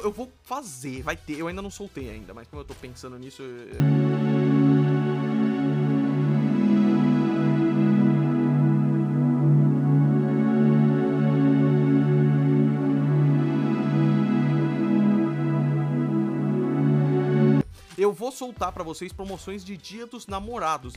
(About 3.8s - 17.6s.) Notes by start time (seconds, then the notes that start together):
Already playing: D3 A3 C#4 F#4
5.58 D3 G#3 B3 E4
9.03 A3 C#4 F#4
12.48 G#3 B3 E4
15.93 D3 A3 C#4 F#4